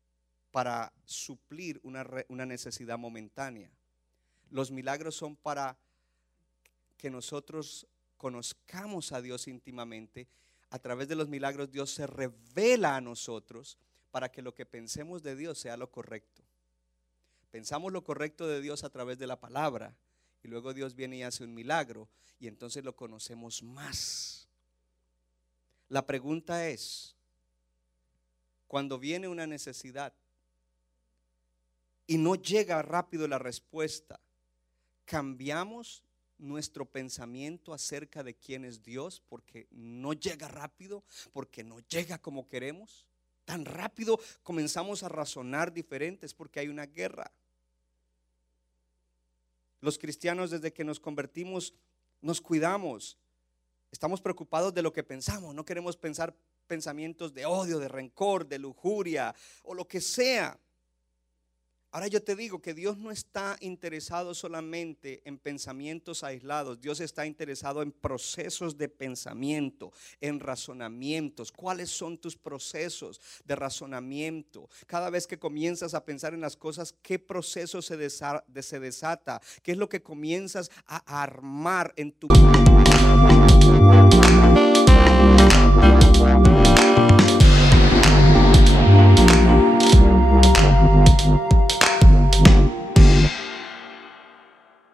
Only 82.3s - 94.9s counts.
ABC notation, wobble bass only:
X:1
M:4/4
L:1/16
Q:"Swing 16ths" 1/4=95
K:Gm
V:1 name="Wobble bass" clef=bass
G,,,3 G,,, G,,,2 G,,,3 G,,2 B,,,3 z2 | C,,4 G,,,2 C,,6 z4 | G,,,3 G,,, G,,,2 G,,,3 G,,2 B,,,3 z2 | C,,4 G,,,2 G,,,3 z4 G,,,3 |
G,,, z2 G,,,2 z8 z3 |]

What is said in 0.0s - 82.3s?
para suplir una, una necesidad momentánea. Los milagros son para que nosotros conozcamos a Dios íntimamente. A través de los milagros Dios se revela a nosotros para que lo que pensemos de Dios sea lo correcto. Pensamos lo correcto de Dios a través de la palabra y luego Dios viene y hace un milagro y entonces lo conocemos más. La pregunta es, cuando viene una necesidad y no llega rápido la respuesta, cambiamos nuestro pensamiento acerca de quién es Dios porque no llega rápido, porque no llega como queremos. Tan rápido comenzamos a razonar diferentes porque hay una guerra. Los cristianos desde que nos convertimos nos cuidamos. Estamos preocupados de lo que pensamos, no queremos pensar pensamientos de odio, de rencor, de lujuria o lo que sea. Ahora yo te digo que Dios no está interesado solamente en pensamientos aislados, Dios está interesado en procesos de pensamiento, en razonamientos. ¿Cuáles son tus procesos de razonamiento? Cada vez que comienzas a pensar en las cosas, ¿qué proceso se, se desata? ¿Qué es lo que comienzas a armar en tu